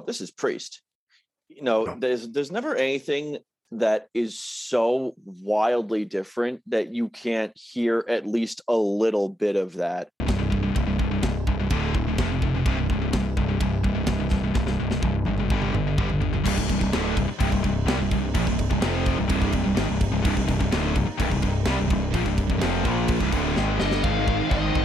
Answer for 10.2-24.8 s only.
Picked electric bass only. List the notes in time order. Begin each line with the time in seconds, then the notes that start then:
10.28 C1
10.76 C1
11.00 C1
11.24 C1
11.47 C1
11.71 D1
11.96 D1
12.19 F1
12.66 C1
12.91 C1
13.14 C1
13.37 C1
13.61 C1
13.84 C1
14.08 C1
14.55 C1
14.80 C1
15.03 C1
15.27 G#1
15.51 G1
15.73 G1
15.98 G1
16.46 C1
16.58 C1
16.70 C1
16.82 C1
16.94 D1
17.17 C1
17.29 muted picked electric bass stroke
17.40 C1
17.52 C1
17.65 C1
17.86 C2
17.98 C1
18.12 C1
18.35 A#1
18.47 C1
18.71 C1
18.82 F1
19.19 C1
19.30 C1
19.54 C1
19.67 C1
19.77 G#1
19.90 C1
20.12 C1
20.26 C1
20.37 C1
20.49 C1
20.61 C1
20.72 D1
20.96 C1
21.09 muted picked electric bass stroke
21.20 C1
21.32 C1
21.43 C1
21.66 C2
21.80 C1
21.91 C1
22.14 A#1
22.27 C1
22.50 C1
22.62 F1
22.86 A#1
23.21 C1
23.33 D1
23.57 G#1
23.81 G1
24.04 G#1
24.51 G#1
24.76 G#1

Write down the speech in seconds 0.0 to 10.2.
this is Priest. You know, there's there's never anything that is so wildly different that you can't hear at least a little bit of that